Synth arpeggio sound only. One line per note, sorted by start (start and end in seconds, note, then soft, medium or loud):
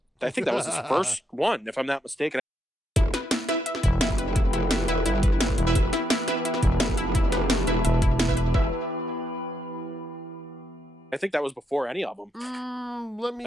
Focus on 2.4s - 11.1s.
2.96 3.06 E4 loud
3.14 3.29 B4 medium
3.31 3.41 E4 medium
3.49 3.55 E4 medium
3.66 3.81 E5 medium
3.83 3.94 E4 loud
4.01 4.11 E4 loud
4.18 4.34 B4 medium
4.36 4.46 E4 medium
4.53 4.59 E4 medium
4.71 4.86 E5 medium
4.88 4.98 E4 loud
5.06 5.16 E4 loud
5.23 5.38 B4 medium
5.40 5.51 E4 medium
5.58 5.64 E4 medium
5.75 5.91 E5 medium
5.93 6.03 E4 loud
6.10 6.20 E4 loud
6.28 6.43 B4 medium
6.45 6.55 E4 medium
6.62 6.69 E4 medium
6.80 6.95 E5 medium
6.97 7.08 E4 loud
7.15 7.25 E4 loud
7.32 7.47 B4 medium
7.50 7.60 E4 medium
7.67 7.73 E4 medium
7.85 8.00 E5 medium
8.02 8.12 E4 loud
8.19 8.30 E4 loud
8.37 8.52 B4 medium
8.54 8.71 E4 medium